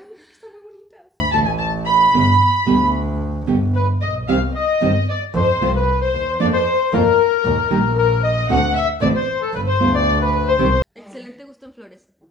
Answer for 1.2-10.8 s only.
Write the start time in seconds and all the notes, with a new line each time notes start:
Already playing: B5
1.32 A1 D3 A3 D4 F#4 A5
1.45 G#5
1.58 A5
1.85 B5
2.13 G1 B2 D3 G3 B3 G4
2.66 D2 B2 D3 G3 B3 G4
3.46 G1 B2 D3 G3 B3 G4
3.74 B4
4.01 A#1 D#5
4.28 C2 C3 D#3 G3 C4 G4 F5
4.55 D#5
4.81 G1 C3 D#3 G3 C4 G4
5.09 D5
5.34 F2 C5
5.61 C2 C3 F3 G#3 C4 F4
5.74 B4
6.01 C5
6.14 D#2
6.40 F2 F3 A#3 D4 F4 D5
6.53 C5
6.92 F2 F3 A#3 D4 F4 A#4
7.45 D#2
7.70 A#1 D#3 G3 A#3 D#4 G4
7.97 A#4
8.23 D#5
8.49 D2 D3 A3 C4 F#4 F#5
8.75 E5
9.01 A1 D3 A3 C4 F#4 D5
9.14 C5
9.40 A4
9.53 G1 B4
9.67 C5
9.80 D2 G3 B3 F4
9.93 D5
10.20 B4
10.47 C5
10.58 C2 C3 D#3 G3 C4 G4